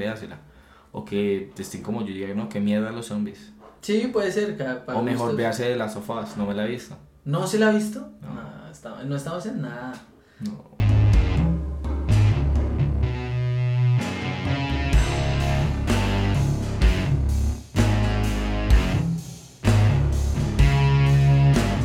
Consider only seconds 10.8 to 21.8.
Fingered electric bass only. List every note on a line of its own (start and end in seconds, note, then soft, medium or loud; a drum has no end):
10.80 11.10 G#1 medium
11.14 11.36 F#1 medium
11.38 muted fingered electric bass stroke soft
12.09 12.31 G#1 medium
12.33 12.77 C#1 medium
12.81 13.02 C#1 medium
14.93 15.60 C#1 loud
15.65 15.86 C#1 medium
15.89 16.32 G1 medium
16.36 16.79 C#1 medium
16.82 17.04 F#1 loud
17.06 17.50 C#1 medium
17.77 18.67 G#1 medium
18.71 18.92 F#1 loud
18.96 muted fingered electric bass stroke soft
19.65 19.87 G#1 medium
19.89 20.33 C#1 medium
20.37 20.58 C#1 medium
20.59 21.50 C#2 medium
21.54 21.76 G1 medium
21.78 21.84 C#1 medium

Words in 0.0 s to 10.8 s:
véasela. O que estén como yo diga, no, qué mierda los zombies. Sí, puede ser. Capaz, o mejor véase de las sofás, no me la he visto. ¿No se la ha visto? No. No, no estamos en nada. No,